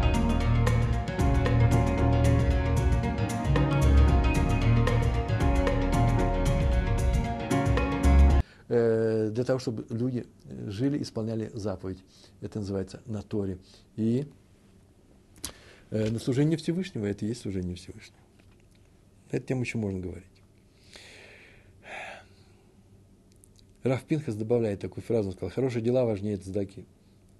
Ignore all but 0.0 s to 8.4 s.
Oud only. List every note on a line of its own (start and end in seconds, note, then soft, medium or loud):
0.03 0.13 D#4 loud
0.14 0.28 A#3 loud
0.29 0.36 D#4 medium
0.40 0.55 A#2 loud
0.55 0.66 A#3 medium
0.67 0.81 A#2 medium
0.82 0.92 D#3 medium
0.93 1.01 A#3 medium
1.08 1.19 F#3 medium
1.19 1.33 C#3 medium
1.34 1.45 F#3 medium
1.45 1.54 A#2 medium
1.60 1.71 A#3 medium
1.71 1.86 A#2 medium
1.87 1.93 G#3 medium
1.98 2.07 A#3 medium
2.13 2.19 D#3 medium
2.24 2.38 C#3 medium
2.39 2.50 D#3 medium
2.50 2.65 F#3 medium
2.66 2.76 A#3 medium
2.77 2.91 F#3 medium
2.92 3.02 A#3 medium
3.03 3.12 A#3 medium
3.18 3.25 D#3 medium
3.29 3.44 A#3 medium
3.45 3.56 D#3 medium
3.56 3.70 D#4 medium
3.71 3.81 C#4 medium
3.83 3.96 D#3 medium
3.97 4.08 D#3 medium
4.09 4.22 D#3 medium
4.24 4.35 D#4 medium
4.35 4.49 A#3 loud
4.50 4.57 D#4 medium
4.62 4.76 A#2 medium
4.77 4.87 A#3 medium
4.88 5.02 A#2 medium
5.03 5.13 D#3 medium
5.14 5.23 A#3 medium
5.29 5.40 F#3 medium
5.40 5.54 C#3 medium
5.55 5.66 F#3 medium
5.67 5.75 A#2 medium
5.82 5.92 A#3 medium
5.92 6.07 A#2 medium
6.07 6.14 G#3 medium
6.19 6.28 A#3 medium
6.34 6.41 D#3 medium
6.45 6.59 C#3 loud
6.60 6.71 D#3 medium
6.72 6.86 F#3 medium
6.87 6.97 A#3 medium
6.98 7.12 F#3 medium
7.13 7.23 A#3 medium
7.24 7.33 A#3 medium
7.40 7.46 D#3 medium
7.51 7.64 C#3 medium
7.66 7.76 D#3 medium
7.77 7.92 C#4 medium
7.92 8.02 A#3 medium
8.04 8.17 F#3 medium
8.19 8.29 A#3 medium
8.30 8.40 D#3 medium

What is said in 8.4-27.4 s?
Э, для того, чтобы люди жили, исполняли заповедь. Это называется на торе. И Э, на служение Всевышнего, это и есть служение Всевышнего. На эту тему еще можно говорить. Раф Пинхас добавляет такую фразу, он сказал, хорошие дела важнее цдаки.